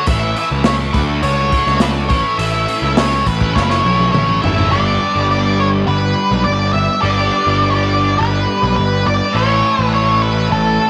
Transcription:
Already playing: E6
0.05 A1 A2 E3 B4 E5 A5 C#6, kick, open hi-hat
0.09 A3 C#4 E4
0.22 A3 C#4 E4
0.37 E3 A3 C#4 E4 E5, open hi-hat
0.51 C#2
0.64 A2 E3 C#5, snare, open hi-hat
0.68 A3 C#4 E4
0.81 A3 C#4 E4
0.93 D2 D3 A3 D4 F#4 A4 B4 F#5 A5, kick, open hi-hat
1.10 A3 D4 F#4
1.23 C#2 C#5, open hi-hat
1.52 D3 A3 D4 F#4, kick, open hi-hat
1.66 C#2, snare
1.80 D3 A3 D4 B4, snare, open hi-hat
1.85 F#4
1.95 A3 D4 F#4
2.09 A1 A2 E3 A3 C#4 E4 B4 C#5 A5 C#6, kick, open hi-hat
2.24 A3 C#4 E4
2.38 A1 A2 E3 A3 C#4 E4 E5, open hi-hat
2.54 A3 C#4 E4
2.68 E3 A3 C#4 E4, open hi-hat
2.82 C#2
2.97 A2 E3 A3 C#4 E4 C#5, snare, open hi-hat
3.12 A3 C#4 E4
3.26 A1 B4, muted overdriven electric guitar stroke, kick, open hi-hat
3.40 A3 C#4 E4, kick
3.55 F#1 C#5, kick, snare
3.63 B4
3.69 C#5, snare
3.84 B1 E3 A3 C#4 E4, high tom
4.00 high tom
4.11 A1 A2 E3 A3 C#4 E4 C#5, mid tom
4.26 A3 C#4 E4, mid tom
4.41 G#1 E3 A3 C#4 E4 E5, floor tom
4.55 A3 C#4 E4, floor tom
4.69 G1 G3 B3 D4 G4 B4 D5 G5 D6
5.15 G1
5.31 D5
5.60 C#5
5.88 G1 B4
6.31 B1
6.44 G1 D5
6.73 G1 E5
7.02 G1 G3 B3 D4 G4 D5
7.46 G1
7.63 D5
7.70 C#5
7.75 D5
8.19 G1 B4
8.63 B1
8.76 G1 B4
9.06 G1 D5
9.32 A1 A2 E3 A3 C#4 A4 C#5 E5 A5 E6
9.37 C#5
9.79 A1
9.83 B4
9.94 C#5
10.22 B4
10.51 A1 A4

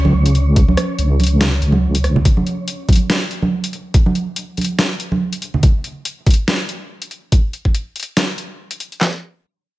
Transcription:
Already playing: C#2 C#4 C#5
0.05 high conga
0.14 C#2
0.26 closed hi-hat
0.35 closed hi-hat
0.56 kick, closed hi-hat
0.68 high conga
0.77 cross-stick, closed hi-hat
0.99 C#2, closed hi-hat
1.20 closed hi-hat, high conga
1.24 closed hi-hat
1.27 closed hi-hat
1.41 snare, closed hi-hat
1.62 C#2, closed hi-hat
1.72 high conga
1.95 closed hi-hat
2.04 cross-stick, closed hi-hat
2.16 low conga
2.25 kick, closed hi-hat
2.37 high conga
2.47 closed hi-hat
2.68 closed hi-hat
2.88 kick, closed hi-hat, high conga
2.93 closed hi-hat
2.96 closed hi-hat
3.10 snare, closed hi-hat
3.31 closed hi-hat
3.42 high conga
3.64 closed hi-hat
3.73 closed hi-hat
3.94 kick, closed hi-hat
4.06 high conga
4.15 closed hi-hat
4.36 closed hi-hat
4.57 closed hi-hat, high conga
4.61 closed hi-hat
4.64 closed hi-hat
4.79 snare, closed hi-hat
5.00 closed hi-hat
5.12 high conga
5.33 closed hi-hat
5.42 closed hi-hat
5.54 low conga
5.63 kick, closed hi-hat
5.84 closed hi-hat
6.05 closed hi-hat
6.27 kick, closed hi-hat
6.30 closed hi-hat
6.34 closed hi-hat
6.48 snare, closed hi-hat
6.69 closed hi-hat
7.02 closed hi-hat
7.11 closed hi-hat
7.32 kick, closed hi-hat
7.53 closed hi-hat
7.65 kick
7.75 closed hi-hat
7.96 closed hi-hat
8.00 closed hi-hat
8.03 closed hi-hat
8.17 snare, closed hi-hat
8.38 closed hi-hat
8.71 closed hi-hat
8.80 closed hi-hat
8.92 closed hi-hat
9.01 snare, clap

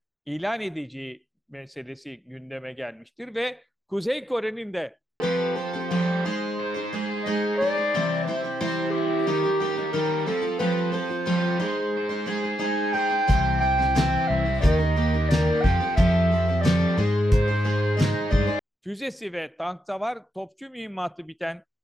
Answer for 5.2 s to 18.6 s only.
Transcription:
5.22 F3 G3 C4 G4 A4 B4
5.56 G3 C4 G4 A4 C5
5.73 C4 G4 A4
5.91 F3 G3 C4 G4 A4
6.25 G#3 D#4 G#4 C5
6.59 C5
6.74 D#4 G#4 C5
6.93 G#3 D#4 G#4 C5
7.23 G#3 D#4 G#4 D#5
7.27 C5
7.58 G#3 D5
7.62 D#4 G#4 C5
7.77 D#4 G#4 C5
7.94 C3 E3 G3 C4 E4 C5
8.25 G3 C4 E4 C5
8.29 C5
8.44 G3 C4 E4 C5
8.60 C3 E3 G3 C4 E4 C5
8.91 E4 G4
9.27 D#3 G3 D#4 G4 A#4
9.43 D#4 G4 A#4
9.60 G3 D#4 G4 A#4
9.77 D#4 G4 A#4
9.92 D#3 G3 D#4 G4 A#4
10.26 F3 G3 C4 F4 A4
10.42 C4 F4 A4
10.59 F3 G3 C4 F4 A4 B4
10.92 G3 C4 F4 A4 C5
11.09 C4 F4 A4
11.26 F3 G3 C4 F4 A4
11.59 G#3 D#4 G#4 C5
11.97 C5
12.09 D#4 G#4 C5
12.26 G#3 D#4 G#4 C5
12.43 D#4 G#4 C5
12.59 G#3 D#4 G#4 C5 G#5
12.64 D#4
12.93 G#3 D#4 G#4 C5 G5
13.10 D#4 G#4 C5
13.27 C2 C3 E3 G3 C4 E4 C5, kick, closed hi-hat
13.60 G3 C4 E4 C5 G5
13.78 G3 C4 E4 C5, snare
13.95 C3 E3 G3 C4 E4 C5, snare, closed hi-hat
14.27 C2 E4 E5
14.45 G3 C4 E4 C5
14.60 D#2 D#3 A#3 D#4 G4 A#4 D#5, kick, closed hi-hat
14.78 D#4 G4 A#4
14.96 A#3 D#4 G4 A#4
15.14 D#4 G4 A#4
15.29 D#3 G3 A#3 D#4 G4 A#4 D5, snare, closed hi-hat
15.62 F2 F3 G3 C4 G4 A4 G5, kick, snare
15.80 C4 G4 A4
15.96 F2 F3 G3 C4 G4 A4 E5, kick, closed hi-hat
16.31 G3 C4 G4 A4
16.49 C4 G4 A4
16.61 F3 G3 C4 G4 A4 D5, closed hi-hat
16.66 snare
16.97 G#2 G#3 D#4 G#4 C5
17.29 C5, kick, closed hi-hat
17.48 D#4 G#4 C5
17.64 G#3 D#4 G#4 C5
17.97 G#3 D#4 G#4 C5 D#5, closed hi-hat
18.01 snare
18.30 G2 G#3 D#4 G#4 C5 D5, kick
18.47 D#4 G#4 C5

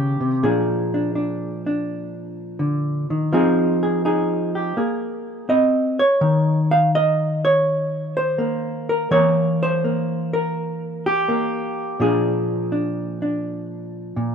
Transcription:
Already playing: C#3 D#3 A#3 G4 A#4
0.20 C3
0.43 A#2 F3 D4 G#4
0.94 D4
1.15 D4
1.66 D4
2.59 D3
3.10 D#3
3.33 F3 C4 D#4 G#4
3.83 G#4
4.05 D#4 G#4
4.55 G4
4.77 A#3 G#4
5.49 C4 D#5
5.99 C#5
6.21 D#3
6.71 F5
6.95 D#5
7.45 C#5
8.17 C5
8.38 A#3
8.89 A#4
9.11 E3 A#3 A#4 C#5
9.63 C5
9.84 A#3
10.33 A#4
11.06 G4
11.29 A#3
12.00 A#2 F3 D4 G#4
12.72 D4
13.22 D4
14.16 A#2

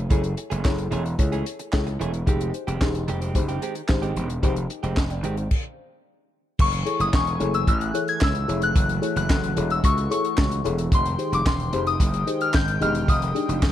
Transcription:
0.10 F#1 E3 A3 C#4 E4 G#4 A4 C#5, kick, closed hi-hat
0.24 muted clean electric guitar stroke, closed hi-hat
0.37 muted clean electric guitar stroke, closed hi-hat
0.50 F#1 E3 A3 C#4 G#4, closed hi-hat
0.64 F#1 E4 G#4 A4 C#5, muted clean electric guitar stroke, kick, snare, clap
0.78 muted clean electric guitar stroke, closed hi-hat
0.91 E1 E3 A3 C#4 G#4, closed hi-hat
1.05 muted clean electric guitar stroke, closed hi-hat
1.18 C#2 E4 G#4 A4 C#5, muted clean electric guitar stroke, kick, closed hi-hat
1.32 E3 A3 C#4 G#4, closed hi-hat
1.46 muted clean electric guitar stroke, closed hi-hat
1.59 muted clean electric guitar stroke, closed hi-hat
1.72 C#2 E4 G#4 A4 C#5, kick, snare, clap
1.87 muted clean electric guitar stroke, closed hi-hat
2.00 E1 E3 A3 C#4 G#4, closed hi-hat
2.13 muted clean electric guitar stroke, closed hi-hat
2.27 F1 D#3 G#3 C4 D#4 G4 G#4 C5, kick, closed hi-hat
2.41 closed hi-hat
2.54 muted clean electric guitar stroke, closed hi-hat
2.67 F1 D#3 G#3 C4 G4, closed hi-hat
2.81 E1 D#4 G4 G#4 C5, muted clean electric guitar stroke, kick, snare, clap
2.94 muted clean electric guitar stroke, closed hi-hat
3.08 F1 D#3 G#3 C4 G4, closed hi-hat
3.21 D#3 G#3 C4 G4, closed hi-hat
3.35 F#1 D#4 G4 G#4 C5, kick, closed hi-hat
3.48 D#3 G#3 C4 G4, closed hi-hat
3.62 D#3 G#3 C4 G4, closed hi-hat
3.75 muted clean electric guitar stroke, closed hi-hat
3.88 G#1 D#4 G4 G#4 C5, muted clean electric guitar stroke, kick, snare, clap
4.02 D#3 G#3 C4 G4, closed hi-hat
4.16 E1 D#3 G#3 C4 G4, closed hi-hat
4.30 muted clean electric guitar stroke, closed hi-hat
4.43 F1 D#3 G#3 C4 D#4 G4 G#4 C5, kick, closed hi-hat
4.56 muted clean electric guitar stroke, closed hi-hat
4.70 muted clean electric guitar stroke, closed hi-hat
4.83 F1 D#3 G#3 C4 G4, closed hi-hat
4.97 F1 D#5 G#5, muted clean electric guitar stroke, kick, snare, clap
5.10 D5 G5, muted clean electric guitar stroke, closed hi-hat
5.23 G#1 D#3 G#3 C4 G4, closed hi-hat
5.37 C5 F5, muted clean electric guitar stroke, closed hi-hat
5.51 kick, crash
6.59 F#1 E3 A3 G#5 C#6, kick, crash
6.73 closed hi-hat
6.86 E4 G#4 A4 C#5, closed hi-hat
7.00 F#1 D#6, closed hi-hat
7.13 E1 C#6, kick, snare, clap
7.27 closed hi-hat
7.40 F#1 E4 G#4 A4 C#5, closed hi-hat
7.54 E6, closed hi-hat
7.67 A1 F#6, kick, closed hi-hat
7.81 closed hi-hat
7.94 E4 G#4 A4 C#5, closed hi-hat
8.08 G#6, closed hi-hat
8.21 C#2 E6, kick, snare, clap
8.35 closed hi-hat
8.48 F1 E4 G#4 A4 C#5, closed hi-hat
8.62 F#6, closed hi-hat
8.76 F#1 F#4, kick, closed hi-hat
8.89 closed hi-hat
9.02 E4 G#4 A4 C#5, closed hi-hat
9.16 F#1 F#6, closed hi-hat
9.30 F#1, kick, snare, clap
9.43 closed hi-hat
9.56 E1 E4 G#4 A4 C#5, closed hi-hat
9.70 E6, closed hi-hat
9.84 C#2 C#6, kick, closed hi-hat
9.98 closed hi-hat
10.10 E4 G#4 A4 C#5 C#6, closed hi-hat
10.24 closed hi-hat
10.37 C#2, kick, snare, clap
10.52 closed hi-hat
10.64 E1 E4 G#4 A4 C#5, closed hi-hat
10.78 closed hi-hat
10.92 F1 D#3 G#3 G5 C6, kick, closed hi-hat
11.06 closed hi-hat
11.18 D#4 G4 G#4 C5, closed hi-hat
11.32 F1 D6, closed hi-hat
11.46 E1 C6, kick, snare, clap
11.60 closed hi-hat
11.73 F1 D#4 G4 G#4 C5, closed hi-hat
11.87 D#6, closed hi-hat
12.00 F#1, kick, closed hi-hat
12.14 closed hi-hat
12.27 D#4 G4 G#4 C5, closed hi-hat
12.41 F6, closed hi-hat
12.53 G#1 G6, kick, snare, clap
12.68 closed hi-hat
12.81 E1 D#4 G4 G#4 D#5 F6, closed hi-hat
12.95 closed hi-hat
13.08 F1 D#6, kick, closed hi-hat
13.22 closed hi-hat
13.34 D4 D#4 G4 G#4, closed hi-hat
13.49 F1, closed hi-hat
13.62 F1, kick, snare, clap

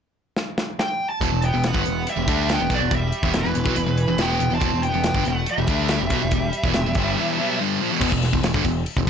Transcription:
0.37 snare
0.58 snare
0.79 G5, snare
1.09 A5
1.21 E1 E2 B2, kick, closed hi-hat
1.31 E1 E2 B2
1.42 B3 G5, closed hi-hat
1.54 E1 E2 B2
1.64 B3, snare, closed hi-hat
1.68 F#5
1.74 G1 G2 D3, kick
1.85 E1 E2 B2, closed hi-hat
2.07 G3 E5, closed hi-hat
2.17 E1 E2 B2
2.27 D2 D3 A3 D4, kick, closed hi-hat
2.49 B3 G5, snare, closed hi-hat
2.60 E1 E2 B2
2.70 B1 B2 F#3, kick, closed hi-hat
2.75 F#3 D5
2.81 E1 E2 B2
2.91 E1 E2 B2 G3, kick, closed hi-hat
2.95 E5
3.12 closed hi-hat
3.23 E1 E2 B2, kick
3.34 E1 E2 B2 B4, snare, closed hi-hat
3.39 E3
3.45 E1 E2 B2
3.54 E1 E2 B2, closed hi-hat
3.64 B1 B2 F#3, kick
3.75 E1 E2 B2, closed hi-hat
3.87 E1 E2 B2
3.98 closed hi-hat
4.08 E1 E2 B2
4.18 E1 E2 B2 E3 G5, snare, closed hi-hat
4.23 B3
4.40 E1 E2 B2, closed hi-hat
4.51 E1 E2 B2 A5
4.56 C4
4.61 E1 E2 B2, kick, closed hi-hat
4.72 E1 E2 B2
4.83 G5, closed hi-hat
4.88 B3
4.94 E1 E2 B2
5.04 snare, closed hi-hat
5.14 G1 G2 D3, kick
5.25 E1 E2 B2 F#5, closed hi-hat
5.30 A3
5.46 closed hi-hat
5.51 G3 E5
5.58 E1 E2 B2
5.67 D2 D3 A3 D4, kick, closed hi-hat
5.89 snare, closed hi-hat
6.01 E1 E2 B2
6.10 B1 B2 F#3, kick, closed hi-hat
6.21 E1 E2 B2
6.31 E1 E2 B2, kick, closed hi-hat
6.53 closed hi-hat
6.63 E1 E2 B2, kick
6.74 E1 E2 B2, snare, closed hi-hat
6.86 E1 E2 B2
6.95 G1 G2, kick, closed hi-hat
6.99 D3 G3
7.19 E2 B2 E3
7.41 B2 F#3 B3
7.60 G2 D3 G3
7.80 A#2 F3
7.90 E2 B2
8.01 E1 E2 B2, kick, crash
8.12 E1 E2 B2, kick
8.23 snare, open hi-hat
8.32 E1 E2 B2, kick
8.43 E1 E2 B2, snare, open hi-hat
8.54 G1 G2 D3, kick
8.64 E1 E2 B2, kick, open hi-hat
8.86 open hi-hat
8.96 E1 E2 B2, kick

